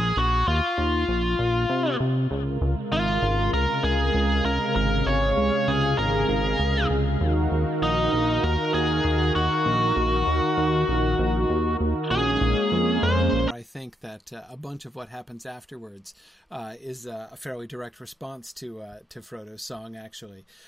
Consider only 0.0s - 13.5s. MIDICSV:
0, 0, Header, 1, 4, 480
1, 0, Start_track
1, 0, Tempo, 612245
1, 1813, Time_signature, 4, 2, 24, 8
1, 10589, End_track
2, 0, Start_track
2, 0, Title_t, "Lead electric guitar"
2, 0, Program_c, 0, 29
2, 0, Note_on_c, 0, 68, 102
2, 139, Note_on_c, 0, 66, 89
2, 143, Note_off_c, 0, 68, 0
2, 374, Note_off_c, 0, 66, 0
2, 377, Note_on_c, 0, 65, 75
2, 1543, Note_off_c, 0, 65, 0
2, 2293, Note_on_c, 0, 65, 80
2, 2741, Note_off_c, 0, 65, 0
2, 2773, Note_on_c, 0, 70, 96
2, 3010, Note_off_c, 0, 70, 0
2, 3013, Note_on_c, 0, 68, 94
2, 3489, Note_off_c, 0, 68, 0
2, 3492, Note_on_c, 0, 70, 99
2, 3721, Note_off_c, 0, 70, 0
2, 3730, Note_on_c, 0, 70, 102
2, 3971, Note_on_c, 0, 73, 111
2, 3979, Note_off_c, 0, 70, 0
2, 4452, Note_on_c, 0, 68, 86
2, 4466, Note_off_c, 0, 73, 0
2, 4690, Note_off_c, 0, 68, 0
2, 4693, Note_on_c, 0, 70, 89
2, 5381, Note_off_c, 0, 70, 0
2, 6137, Note_on_c, 0, 63, 90
2, 6614, Note_on_c, 0, 70, 109
2, 6629, Note_off_c, 0, 63, 0
2, 6851, Note_off_c, 0, 70, 0
2, 6854, Note_on_c, 0, 68, 97
2, 7302, Note_off_c, 0, 68, 0
2, 7334, Note_on_c, 0, 66, 95
2, 9222, Note_off_c, 0, 66, 0
2, 9492, Note_on_c, 0, 68, 106
2, 10216, Note_on_c, 0, 72, 106
2, 10234, Note_off_c, 0, 68, 0
2, 10569, Note_off_c, 0, 72, 0
2, 10589, End_track
3, 0, Start_track
3, 0, Title_t, "Analog synth pad"
3, 0, Program_c, 1, 89
3, 1812, Note_on_c, 1, 48, 72
3, 1812, Note_on_c, 1, 49, 79
3, 1812, Note_on_c, 1, 56, 73
3, 1812, Note_on_c, 1, 77, 75
3, 1813, Note_on_c, 1, 70, 91
3, 3714, Note_off_c, 1, 70, 0
3, 3733, Note_on_c, 1, 68, 92
3, 5621, Note_off_c, 1, 48, 0
3, 5621, Note_off_c, 1, 49, 0
3, 5621, Note_off_c, 1, 56, 0
3, 5634, Note_off_c, 1, 68, 0
3, 5655, Note_on_c, 1, 63, 74
3, 5655, Note_on_c, 1, 70, 88
3, 5656, Note_on_c, 1, 51, 78
3, 5656, Note_on_c, 1, 66, 77
3, 9461, Note_off_c, 1, 77, 0
3, 9463, Note_off_c, 1, 51, 0
3, 9463, Note_off_c, 1, 63, 0
3, 9463, Note_off_c, 1, 66, 0
3, 9463, Note_off_c, 1, 70, 0
3, 9494, Note_on_c, 1, 58, 73
3, 9495, Note_on_c, 1, 56, 84
3, 9495, Note_on_c, 1, 61, 93
3, 10589, Note_off_c, 1, 56, 0
3, 10589, Note_off_c, 1, 58, 0
3, 10589, Note_off_c, 1, 61, 0
3, 10589, End_track
4, 0, Start_track
4, 0, Title_t, "Analog synth bass"
4, 0, Program_c, 2, 38
4, 0, Note_on_c, 2, 34, 97
4, 99, Note_off_c, 2, 34, 0
4, 130, Note_on_c, 2, 34, 81
4, 339, Note_off_c, 2, 34, 0
4, 370, Note_on_c, 2, 39, 99
4, 475, Note_off_c, 2, 39, 0
4, 610, Note_on_c, 2, 39, 99
4, 820, Note_off_c, 2, 39, 0
4, 850, Note_on_c, 2, 34, 91
4, 1060, Note_off_c, 2, 34, 0
4, 1090, Note_on_c, 2, 34, 101
4, 1299, Note_off_c, 2, 34, 0
4, 1330, Note_on_c, 2, 48, 86
4, 1539, Note_off_c, 2, 48, 0
4, 1570, Note_on_c, 2, 48, 79
4, 1780, Note_off_c, 2, 48, 0
4, 1810, Note_on_c, 2, 37, 100
4, 2020, Note_off_c, 2, 37, 0
4, 2050, Note_on_c, 2, 37, 95
4, 2155, Note_off_c, 2, 37, 0
4, 2289, Note_on_c, 2, 32, 81
4, 2499, Note_off_c, 2, 32, 0
4, 2529, Note_on_c, 2, 32, 103
4, 2739, Note_off_c, 2, 32, 0
4, 2770, Note_on_c, 2, 37, 90
4, 2875, Note_off_c, 2, 37, 0
4, 3010, Note_on_c, 2, 37, 91
4, 3219, Note_off_c, 2, 37, 0
4, 3249, Note_on_c, 2, 37, 95
4, 3459, Note_off_c, 2, 37, 0
4, 3490, Note_on_c, 2, 37, 89
4, 3596, Note_off_c, 2, 37, 0
4, 3729, Note_on_c, 2, 32, 99
4, 3939, Note_off_c, 2, 32, 0
4, 3970, Note_on_c, 2, 32, 90
4, 4179, Note_off_c, 2, 32, 0
4, 4209, Note_on_c, 2, 37, 103
4, 4315, Note_off_c, 2, 37, 0
4, 4450, Note_on_c, 2, 37, 107
4, 4660, Note_off_c, 2, 37, 0
4, 4690, Note_on_c, 2, 32, 90
4, 4900, Note_off_c, 2, 32, 0
4, 4930, Note_on_c, 2, 32, 102
4, 5140, Note_off_c, 2, 32, 0
4, 5171, Note_on_c, 2, 37, 97
4, 5380, Note_off_c, 2, 37, 0
4, 5410, Note_on_c, 2, 37, 89
4, 5620, Note_off_c, 2, 37, 0
4, 5652, Note_on_c, 2, 39, 102
4, 5861, Note_off_c, 2, 39, 0
4, 5893, Note_on_c, 2, 39, 94
4, 5997, Note_off_c, 2, 39, 0
4, 6132, Note_on_c, 2, 34, 83
4, 6340, Note_off_c, 2, 34, 0
4, 6373, Note_on_c, 2, 34, 100
4, 6581, Note_off_c, 2, 34, 0
4, 6614, Note_on_c, 2, 39, 93
4, 6717, Note_off_c, 2, 39, 0
4, 6853, Note_on_c, 2, 39, 89
4, 7061, Note_off_c, 2, 39, 0
4, 7093, Note_on_c, 2, 39, 92
4, 7301, Note_off_c, 2, 39, 0
4, 7333, Note_on_c, 2, 39, 83
4, 7437, Note_off_c, 2, 39, 0
4, 7573, Note_on_c, 2, 34, 94
4, 7781, Note_off_c, 2, 34, 0
4, 7812, Note_on_c, 2, 34, 87
4, 8021, Note_off_c, 2, 34, 0
4, 8052, Note_on_c, 2, 39, 100
4, 8156, Note_off_c, 2, 39, 0
4, 8291, Note_on_c, 2, 39, 105
4, 8500, Note_off_c, 2, 39, 0
4, 8532, Note_on_c, 2, 34, 87
4, 8741, Note_off_c, 2, 34, 0
4, 8772, Note_on_c, 2, 34, 105
4, 8980, Note_off_c, 2, 34, 0
4, 9012, Note_on_c, 2, 39, 102
4, 9221, Note_off_c, 2, 39, 0
4, 9252, Note_on_c, 2, 39, 80
4, 9357, Note_off_c, 2, 39, 0
4, 9491, Note_on_c, 2, 34, 100
4, 9700, Note_off_c, 2, 34, 0
4, 9732, Note_on_c, 2, 34, 95
4, 9837, Note_off_c, 2, 34, 0
4, 9971, Note_on_c, 2, 41, 87
4, 10180, Note_off_c, 2, 41, 0
4, 10212, Note_on_c, 2, 41, 99
4, 10421, Note_off_c, 2, 41, 0
4, 10452, Note_on_c, 2, 34, 95
4, 10556, Note_off_c, 2, 34, 0
4, 10589, End_track
0, 0, End_of_file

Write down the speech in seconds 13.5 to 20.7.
I think that uh, a bunch of what happens afterwards uh, is a fairly direct response to uh, to Frodo's song, actually.